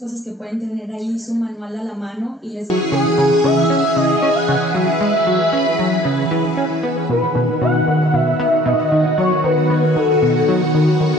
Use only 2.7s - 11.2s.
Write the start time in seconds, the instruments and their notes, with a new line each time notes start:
Already playing: string machine E3 C#4 G#4 C#5, synth texture F#5
2.92 analog synth bass C#3, analog synth lead G#4
3.18 analog synth bass C#3
3.44 analog synth bass C#3, analog synth lead E5
3.70 analog synth bass C#4
3.96 analog synth bass C#3, analog synth lead D#5
4.08 string machine B4
4.22 analog synth bass C#4
4.35 analog synth lead F#5
4.48 analog synth bass C#3
4.74 analog synth bass F#3, analog synth lead E5
5.01 analog synth bass G#3
5.27 analog synth bass F#3
5.53 analog synth bass C#4
5.79 analog synth bass F#3
6.05 analog synth bass C#3
6.31 analog synth bass E3
6.57 analog synth bass C#4
6.83 analog synth bass B3
7.09 analog synth bass B2, string machine D#3, analog synth lead B4, synth texture F#5
7.19 string machine F#4
7.32 analog synth bass B2, string machine B3
7.61 analog synth bass B2, analog synth lead F#5
7.86 analog synth bass D#3, string machine C#5
8.13 analog synth bass B2, analog synth lead E5
8.40 analog synth bass B3
8.65 analog synth bass B2, analog synth lead D#5
8.92 analog synth bass D#3
9.18 analog synth bass F#3, analog synth lead C#5
9.44 analog synth bass D#3, analog synth lead B4
9.70 analog synth bass B3
9.96 analog synth bass D#3, analog synth lead A4
10.22 analog synth bass B2
10.48 analog synth bass F#3
10.74 analog synth bass D#3
11.00 analog synth bass D#3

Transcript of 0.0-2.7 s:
cosas que pueden tener ahí su manual a la mano y les